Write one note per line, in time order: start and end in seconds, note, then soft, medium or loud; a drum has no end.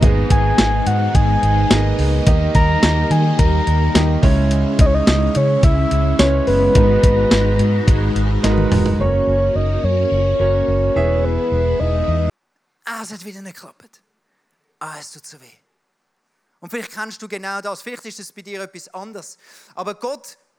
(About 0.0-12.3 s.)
0.00 0.23 G#1 loud
0.00 0.82 G#2 medium
0.00 2.25 D#3 medium
0.00 1.13 G#3 medium
0.00 2.24 G#3 medium
0.00 2.24 B3 medium
0.00 1.04 B3 medium
0.00 4.19 D#4 medium
0.00 1.04 D#4 medium
0.00 1.15 D#4 medium
0.00 1.04 G#4 medium
0.00 1.04 D#5 medium
0.00 kick loud
0.00 closed hi-hat medium
0.06 1.15 G#4 medium
0.30 0.51 G#1 loud
0.30 0.88 G#5 loud
0.30 kick medium
0.30 closed hi-hat medium
0.58 0.79 G#1 medium
0.58 snare loud
0.58 closed hi-hat medium
0.58 tambourine medium
0.86 1.07 G#2 loud
0.86 1.16 F#5 loud
0.86 closed hi-hat medium
1.14 1.35 G#1 loud
1.14 1.98 G#3 medium
1.14 2.00 D#4 medium
1.14 1.97 G#4 medium
1.14 2.27 G#5 loud
1.14 kick medium
1.14 closed hi-hat medium
1.43 1.63 G#1 medium
1.43 closed hi-hat medium
1.70 1.91 G#1 loud
1.70 1.77 A#3 medium
1.70 2.21 D#4 medium
1.70 2.22 G#4 medium
1.70 2.22 D#5 medium
1.70 snare loud
1.70 closed hi-hat medium
1.70 tambourine medium
1.77 2.24 B3 medium
1.98 2.19 C#2 medium
1.98 2.28 D#4 soft
1.98 2.26 G#4 medium
1.98 open hi-hat medium
2.25 2.47 D#2 loud
2.25 3.36 D#3 medium
2.25 3.07 D#3 medium
2.25 4.21 G3 medium
2.25 4.21 A#3 medium
2.25 3.28 A#3 medium
2.25 3.38 A#3 medium
2.25 3.28 D#4 medium
2.25 3.29 G4 medium
2.25 3.29 D#5 medium
2.25 kick loud
2.25 closed hi-hat medium
2.30 3.39 D#4 medium
2.55 2.75 D#2 loud
2.55 3.13 A#5 loud
2.55 kick loud
2.55 closed hi-hat medium
2.83 3.03 D#2 medium
2.83 snare loud
2.83 closed hi-hat medium
2.83 tambourine medium
3.10 3.31 D#3 medium
3.10 3.38 G#5 loud
3.10 closed hi-hat medium
3.38 3.59 D#2 loud
3.38 4.22 D#3 medium
3.38 4.23 A#3 medium
3.38 4.21 D#4 medium
3.38 4.47 A#5 loud
3.38 kick medium
3.38 closed hi-hat medium
3.67 3.87 D#2 medium
3.67 closed hi-hat medium
3.94 4.15 D#2 loud
3.94 4.23 A#3 medium
3.94 4.23 D#4 medium
3.94 4.23 G4 medium
3.94 4.23 D#5 medium
3.94 snare loud
3.94 closed hi-hat loud
3.94 tambourine medium
4.21 4.63 C#2 medium
4.21 5.03 C#3 medium
4.21 5.24 G#3 medium
4.21 6.73 G#3 medium
4.21 5.64 G#3 medium
4.21 5.62 C#4 medium
4.21 6.73 C#4 medium
4.21 5.25 C#4 medium
4.21 6.73 E4 medium
4.21 5.25 E4 medium
4.21 5.25 C#5 loud
4.21 kick loud
4.21 open hi-hat medium
4.27 5.60 C#3 medium
4.51 closed hi-hat medium
4.79 4.99 C#2 loud
4.79 4.88 D#5 loud
4.79 kick medium
4.79 closed hi-hat medium
4.86 4.96 C#5 medium
4.94 5.38 D#5 loud
5.07 5.27 C#2 loud
5.07 snare loud
5.07 closed hi-hat medium
5.07 tambourine medium
5.35 5.56 C#3 loud
5.35 5.64 C#5 medium
5.35 closed hi-hat medium
5.61 5.83 C#2 loud
5.61 6.74 C#3 medium
5.61 6.74 G#3 medium
5.61 6.16 E5 loud
5.61 kick medium
5.61 closed hi-hat medium
5.67 6.75 C#4 medium
5.91 6.12 C#2 medium
5.91 closed hi-hat medium
6.19 6.39 C#2 medium
6.19 6.70 G#3 medium
6.19 6.70 C#4 medium
6.19 6.70 E4 medium
6.19 6.26 B4 medium
6.19 6.45 C#5 loud
6.19 snare medium
6.19 closed hi-hat medium
6.19 tambourine medium
6.27 6.74 C#5 medium
6.47 6.67 F#1 medium
6.47 8.40 B4 loud
6.47 open hi-hat medium
6.74 6.96 G#1 loud
6.74 7.56 G#2 medium
6.74 7.29 G#3 medium
6.74 8.97 G#3 medium
6.74 7.77 G#3 medium
6.74 8.97 D#4 medium
6.74 7.32 D#4 medium
6.74 7.77 D#4 medium
6.74 8.97 F#4 medium
6.74 7.77 F#4 medium
6.74 7.32 G#4 medium
6.74 6.82 A#4 medium
6.74 8.97 B4 medium
6.74 8.97 A#5 medium
6.74 kick loud
6.74 closed hi-hat medium
6.83 7.81 B4 medium
7.03 7.23 G#1 loud
7.03 kick loud
7.03 closed hi-hat medium
7.31 7.60 G#1 medium
7.31 7.84 G#3 medium
7.31 7.87 D#4 medium
7.31 7.89 G#4 medium
7.31 snare loud
7.31 closed hi-hat medium
7.31 tambourine medium
7.59 7.79 G#2 medium
7.59 closed hi-hat medium
7.86 8.08 G#1 loud
7.86 8.99 G#3 medium
7.86 9.00 D#4 medium
7.86 kick medium
7.86 closed hi-hat medium
7.90 9.01 G#4 loud
8.15 8.36 G#1 medium
8.15 closed hi-hat medium
8.43 8.64 G#1 loud
8.43 8.94 G#3 medium
8.43 8.94 D#4 medium
8.43 8.95 F#4 medium
8.43 8.50 A#4 medium
8.43 snare medium
8.43 closed hi-hat medium
8.51 8.98 B4 medium
8.58 high tom medium
8.71 8.92 E1 medium
8.71 mid tom medium
8.71 open hi-hat medium
8.86 floor tom medium
8.99 9.19 F#1 loud
8.99 10.93 A#3 medium
8.99 10.01 A#3 medium
8.99 10.94 C#4 medium
8.99 10.02 C#4 medium
8.99 10.93 F#4 medium
8.99 10.02 F#4 medium
8.99 9.57 C#5 loud
8.99 10.02 C#5 medium
9.27 9.47 F#1 loud
9.55 9.76 F#1 medium
9.55 9.86 D#5 medium
9.84 10.04 F#2 medium
9.84 11.26 C#5 loud
10.12 10.32 F#1 loud
10.40 10.60 F#1 medium
10.40 10.96 A#3 medium
10.40 10.96 C#4 medium
10.40 10.96 F#4 medium
10.40 10.96 C#5 medium
10.68 10.88 F#1 medium
10.95 11.36 E1 medium
10.95 11.76 E3 medium
10.95 12.30 G#3 medium
10.95 12.30 B3 medium
10.95 11.97 B3 medium
10.95 12.30 E4 medium
10.95 11.98 E4 medium
10.95 11.98 G#4 medium
10.95 11.98 E5 loud
11.25 11.81 B4 loud
11.52 11.72 E1 loud
11.80 12.00 E1 medium
11.80 12.30 D#5 loud
12.08 12.28 E2 medium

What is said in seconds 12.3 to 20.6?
Ah, es hat wieder nicht geklappt. Ah, es tut so weh. Und vielleicht kennst du genau das. Vielleicht ist es bei dir etwas anderes. Aber Gott